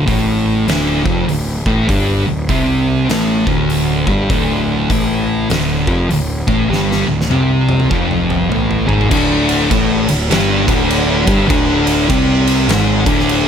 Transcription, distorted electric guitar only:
0.06 0.66 A2 loud
0.06 0.67 A3 loud
0.68 1.04 D2 loud
0.68 1.05 D3 loud
1.05 1.27 F2 medium
1.05 1.27 F3 medium
1.29 1.58 D2 medium
1.66 1.88 A2 medium
1.66 1.88 A3 medium
1.88 2.25 G2 loud
1.88 2.25 G3 loud
2.27 2.45 D2 medium
2.49 3.09 C3 loud
2.49 3.09 C4 loud
3.10 3.46 A2 loud
3.10 3.46 A3 loud
3.47 4.06 D2 medium
3.47 4.06 D3 loud
4.07 4.29 G2 medium
4.07 4.30 G3 loud
4.31 4.90 D2 loud
4.31 4.90 D3 loud
4.91 5.50 A2 medium
4.91 5.50 A3 loud
5.50 5.86 D2 loud
5.50 5.86 D3 loud
5.88 6.09 F2 medium
5.88 6.10 F3 loud
6.10 6.40 D2 medium
6.47 6.69 A2 medium
6.47 6.70 A3 loud
6.69 7.06 G2 medium
6.69 7.07 G3 loud
7.07 7.26 D2 medium
7.30 7.90 C3 loud
7.30 7.90 C4 loud
7.90 8.49 F2 medium
7.90 8.50 F3 loud
8.50 8.86 A2 medium
8.50 8.87 A3 medium
8.87 9.09 G#2 medium
8.87 9.10 G#3 medium
9.10 9.69 D2 loud
9.10 9.70 D3 loud
9.70 10.06 A2 loud
9.70 10.07 A3 loud
10.07 10.25 D2 medium
10.30 10.66 G2 loud
10.30 10.66 G3 loud
10.67 11.26 D2 medium
10.67 11.26 D3 loud
11.26 11.48 G2 medium
11.26 11.49 G3 medium
11.48 12.08 D2 loud
11.48 12.08 D3 loud
12.10 12.68 C3 loud
12.10 12.69 C4 loud
12.69 13.05 G#2 loud
12.69 13.05 G#3 loud
13.06 13.48 D2 medium
13.06 13.48 D3 loud

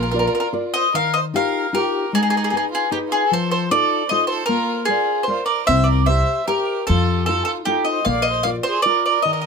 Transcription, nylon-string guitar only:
0.00 0.13 A#3 medium
0.14 0.46 F4 soft
0.14 0.46 A#4 soft
0.14 0.46 D5 medium
0.53 0.85 F4 soft
0.53 0.86 A#4 soft
0.53 0.86 D5 medium
0.94 1.33 D#3 soft
1.34 1.66 D#4 soft
1.34 1.66 F4 soft
1.34 1.66 G4 medium
1.73 2.05 D#4 medium
1.73 2.06 F4 soft
1.73 2.06 G4 medium
2.13 2.52 G#3 medium
2.52 2.84 D#4 soft
2.52 2.85 G#4 soft
2.52 2.85 B4 medium
2.92 3.23 D#4 medium
2.92 3.24 G#4 soft
2.92 3.24 B4 medium
3.31 3.70 F3 medium
3.71 4.03 D#4 soft
3.71 4.02 F4 soft
3.71 4.03 A4 medium
4.11 4.42 D#4 medium
4.11 4.42 F4 medium
4.11 4.43 A4 medium
4.49 4.88 A#3 medium
4.88 5.20 A#4 soft
4.88 5.21 C5 soft
4.88 5.21 D5 soft
5.28 5.60 A#4 medium
5.28 5.61 C5 soft
5.28 5.61 D5 medium
5.69 6.08 C4 medium
6.08 6.41 G4 soft
6.08 6.41 C5 soft
6.08 6.41 E5 soft
6.48 6.80 G4 soft
6.48 6.81 C5 soft
6.48 6.81 E5 medium
6.89 7.28 F3 medium
7.29 7.60 D#4 soft
7.29 7.60 F4 soft
7.29 7.61 A4 medium
7.67 7.99 D#4 medium
7.67 7.99 F4 soft
7.67 7.99 A4 medium
8.06 8.45 A#3 medium
8.45 8.77 F4 soft
8.45 8.78 A#4 soft
8.45 8.78 D5 medium
8.86 9.18 F4 medium
8.86 9.18 A#4 soft
8.86 9.18 D5 medium
9.25 9.46 D#3 medium

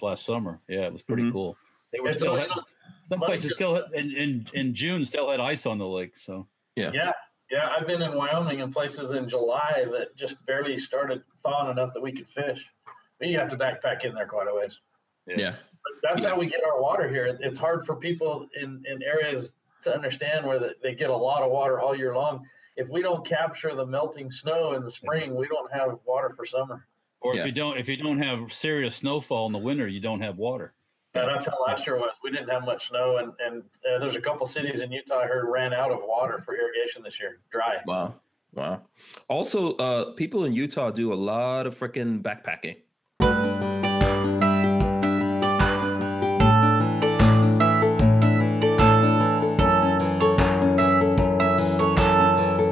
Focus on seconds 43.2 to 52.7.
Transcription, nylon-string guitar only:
43.20 44.01 G2 medium
43.20 43.31 A3 medium
43.20 43.31 E4 medium
43.20 43.30 F#4 medium
43.44 44.23 D4 medium
43.61 44.40 G3 medium
43.83 44.62 G4 medium
44.02 44.80 G2 medium
44.24 45.02 D4 medium
44.42 45.19 G3 medium
44.64 45.41 G4 medium
44.81 45.59 G2 medium
45.02 45.82 D4 medium
45.21 46.00 G3 medium
45.42 46.21 G4 medium
45.60 46.39 G2 medium
45.82 46.62 D4 medium
46.01 46.49 G3 medium
46.22 46.49 G4 medium
46.40 47.19 A2 medium
46.62 47.41 D4 medium
46.80 47.60 E3 medium
47.02 47.82 A4 medium
47.20 47.99 A2 medium
47.42 48.22 D4 medium
47.60 48.40 E3 medium
47.82 48.62 A4 medium
48.01 48.79 A2 medium
48.23 49.02 D4 medium
48.40 49.19 E3 medium
48.63 49.42 A4 medium
48.80 49.59 A2 medium
49.03 49.68 D4 soft
49.20 49.99 E3 medium
49.42 50.21 A4 medium
49.60 50.38 F#2 medium
49.82 50.61 C#4 medium
50.00 50.79 E3 medium
50.22 51.01 A4 medium
50.39 51.17 F#2 medium
50.62 51.40 C#4 medium
50.80 51.58 E3 medium
51.01 51.80 A4 medium
51.18 51.97 F#2 medium
51.41 52.19 C#4 medium
51.58 52.37 E3 medium
51.80 52.58 A4 medium
51.98 52.71 F#2 medium
52.20 52.71 C#4 medium
52.38 52.71 E3 medium
52.59 52.71 A4 medium

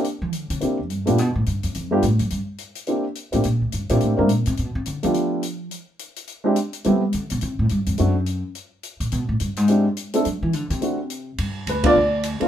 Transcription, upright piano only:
0.61 0.76 A#3 soft
0.61 0.77 C4 soft
0.61 0.77 D4 soft
0.61 0.77 E4 soft
0.61 0.77 G4 medium
1.06 1.16 A3 medium
1.06 1.17 B3 medium
1.06 1.17 D4 medium
1.06 1.17 F4 medium
1.06 1.17 G4 medium
1.91 2.02 A3 medium
1.91 2.02 B3 medium
1.91 2.02 D4 medium
1.91 2.02 F4 medium
1.91 2.02 G4 medium
2.87 3.03 A#3 medium
2.87 3.03 C4 soft
2.87 3.04 D4 soft
2.87 3.03 E4 soft
2.87 3.04 G4 medium
3.32 3.43 A#3 medium
3.32 3.43 C4 soft
3.32 3.43 D4 medium
3.32 3.44 E4 soft
3.32 3.44 G4 medium
3.90 4.16 A#3 medium
3.90 4.16 C4 medium
3.90 4.17 D4 medium
3.90 4.17 E4 medium
3.90 4.17 G4 medium
4.17 4.28 A#3 medium
4.17 4.28 C4 medium
4.17 4.29 D4 medium
4.17 4.29 E4 medium
4.17 4.29 A#4 medium
5.03 5.41 A3 medium
5.03 5.41 B3 soft
5.03 5.41 D4 medium
5.03 5.41 F4 medium
5.03 5.41 G4 medium
6.44 6.55 G#3 medium
6.44 6.55 C4 medium
6.44 6.55 D4 medium
6.44 6.56 E4 medium
6.44 6.56 G4 medium
6.85 7.00 A3 medium
6.85 7.00 B3 medium
6.85 7.00 C4 medium
6.85 7.01 E4 medium
6.85 7.01 G4 medium
7.98 8.14 A3 medium
7.98 8.14 C4 soft
7.98 8.14 D4 soft
7.98 8.14 E4 soft
7.98 8.14 F#4 medium
9.68 9.84 G#3 medium
9.68 9.84 C4 soft
9.68 9.84 D4 medium
9.68 9.84 E4 medium
9.68 9.84 G4 medium
10.14 10.24 A3 medium
10.14 10.24 C4 medium
10.14 10.24 D4 medium
10.14 10.25 E4 medium
10.14 10.25 A4 medium
10.81 10.97 A3 soft
10.81 10.97 C4 soft
10.81 10.97 D4 soft
10.81 10.98 E4 soft
10.81 10.98 F#4 medium
11.69 11.85 B4 medium
11.83 11.94 A3 medium
11.83 11.94 B3 medium
11.83 11.95 D4 medium
11.83 11.95 F4 medium
11.83 12.22 D5 loud
12.40 12.47 A3 medium
12.40 12.47 B3 medium
12.40 12.47 D4 medium
12.40 12.47 F4 medium

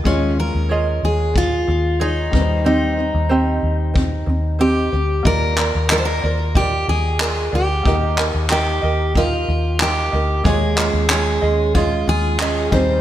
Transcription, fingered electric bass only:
0.05 0.50 D#2 loud
0.55 0.99 D#2 medium
1.03 1.64 D#2 medium
1.68 2.29 D#2 loud
2.33 3.10 D#2 medium
3.14 3.59 D#2 medium
3.63 4.24 D#2 medium
4.27 4.88 D#2 medium
4.93 5.23 D2 medium
5.25 5.70 D#2 medium
5.75 6.19 D#2 medium
6.24 6.84 D#2 medium
6.88 7.49 D#2 medium
7.53 7.83 D2 medium
7.85 8.30 D#2 medium
8.34 8.79 D#2 medium
8.83 9.44 D#2 medium
9.48 10.09 D#2 medium
10.13 10.43 D2 medium
10.45 10.90 D#2 loud
10.93 11.39 D#2 loud
11.42 12.03 D#2 medium
12.07 12.69 D#2 loud
12.72 13.00 D#2 loud

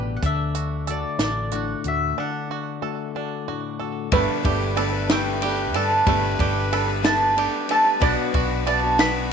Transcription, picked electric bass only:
0.00 0.17 A1 medium
0.23 1.03 D2 medium
1.19 1.73 A1 medium
1.84 2.12 D2 medium
4.12 4.26 G1 loud
4.44 5.74 G1 medium
5.74 6.01 G2 medium
6.07 6.34 G1 loud
6.39 7.46 G1 medium
8.01 8.15 B1 loud
8.34 9.32 B1 loud

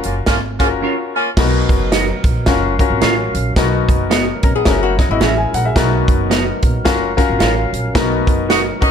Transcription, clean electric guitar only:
0.82 0.94 C#4 medium
0.82 0.94 F4 medium
0.82 0.95 A#4 medium
0.82 0.95 C#5 medium
1.92 2.04 D#4 medium
1.92 2.04 F#4 loud
1.92 2.04 A#4 medium
1.92 2.05 D#5 loud
3.01 3.13 C#4 medium
3.01 3.13 F4 medium
3.01 3.14 A#4 medium
3.01 3.14 C#5 medium
4.10 4.22 B3 medium
4.10 4.23 F#4 medium
4.10 4.23 A#4 medium
4.10 4.23 D#5 loud
5.20 5.32 C#4 medium
5.20 5.33 F#4 medium
5.20 5.33 A#4 loud
5.20 5.33 E5 loud
6.30 6.42 B3 medium
6.30 6.42 F#4 medium
6.30 6.43 A#4 loud
6.30 6.43 D#5 medium
7.39 7.52 F4 medium
7.39 7.52 A#4 medium
7.39 7.52 C#5 medium
7.39 7.53 F5 medium
8.49 8.61 D#4 medium
8.49 8.62 F#4 medium
8.49 8.62 A#4 loud
8.49 8.62 D#5 loud

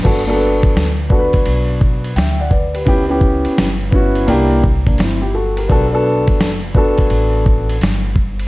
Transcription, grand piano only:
0.03 0.19 B3 medium
0.03 0.19 D4 medium
0.03 0.20 F#4 medium
0.03 0.21 A4 medium
0.26 0.31 A#3 medium
0.26 0.83 D4 medium
0.26 0.84 F#4 medium
0.26 0.84 A4 medium
0.32 0.86 B3 medium
1.09 2.08 B3 medium
1.09 2.08 D4 medium
1.09 2.09 F#4 medium
1.09 1.20 A4 medium
1.19 2.13 B4 medium
2.16 2.38 E5 medium
2.16 2.38 G5 medium
2.39 2.50 D5 medium
2.39 2.51 F#5 medium
2.51 2.72 B4 medium
2.51 2.73 D5 medium
2.74 2.87 G4 medium
2.74 3.08 B4 medium
2.85 3.01 B3 medium
2.85 3.02 C#4 medium
2.85 3.02 E4 medium
2.85 3.03 G4 loud
3.07 3.64 B3 medium
3.07 3.65 C#4 medium
3.07 3.66 E4 medium
3.07 3.66 G4 medium
3.91 4.27 B3 medium
3.91 4.28 C#4 medium
3.91 4.27 E4 medium
3.91 4.29 F#4 medium
4.26 4.63 A#3 loud
4.26 4.63 D4 medium
4.26 4.64 E4 medium
4.26 4.64 G4 medium
4.87 4.99 A#3 medium
4.87 4.98 D4 medium
4.99 5.21 C4 medium
4.99 5.21 E4 medium
5.22 5.34 E4 medium
5.22 5.34 G4 medium
5.34 5.56 F#4 medium
5.34 5.56 A4 medium
5.57 5.91 G4 medium
5.57 5.91 A#4 medium
5.68 5.84 B3 medium
5.68 5.84 D4 medium
5.68 5.85 F#4 medium
5.68 5.86 A4 loud
5.91 6.47 B3 medium
5.91 6.48 D4 medium
5.91 6.49 F#4 medium
5.91 6.49 A4 loud
6.74 7.73 B3 medium
6.74 7.73 D4 medium
6.74 7.74 F#4 medium
6.74 7.74 A4 loud

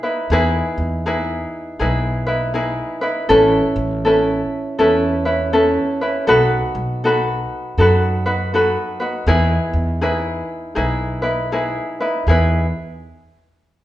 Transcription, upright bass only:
0.30 0.61 E2 loud
0.78 1.44 E2 medium
1.80 2.77 B1 medium
3.30 3.60 A1 loud
3.76 4.42 A1 loud
4.79 5.76 E2 loud
6.28 6.58 B1 loud
6.75 7.42 B1 medium
7.78 8.75 F#2 medium
9.27 9.57 E2 loud
9.73 10.41 E2 medium
10.77 11.74 B1 medium
12.27 12.71 E2 loud

